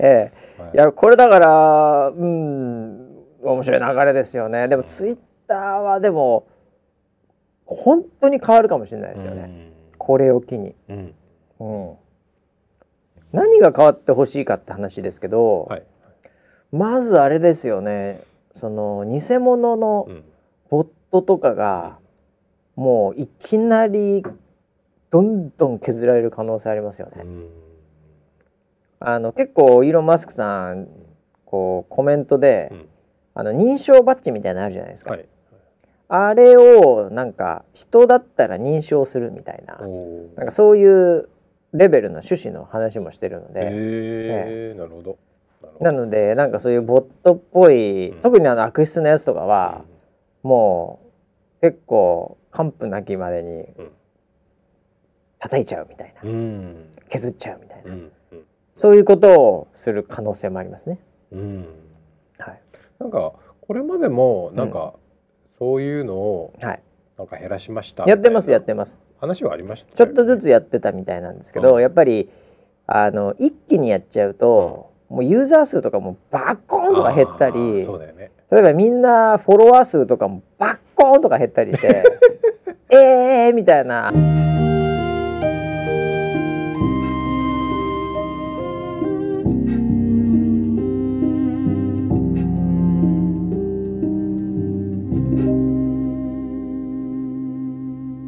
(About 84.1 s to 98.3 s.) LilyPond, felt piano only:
\new Staff \with { instrumentName = "Felt piano" } { \time 6/8 \key c \minor \tempo 4. = 44 ees,8 bes8 g'8 ees''8 bes'8 ees'8 | c,8 c'8 g'8 ees''8 c''8 ees'8 | c,8 g,8 ees'8 g'8 ees'8 g,8 | c,8 c'8 ees'8 g'8 ees'8 g,8 |
<c, c c' ees' g' ees''>2. | }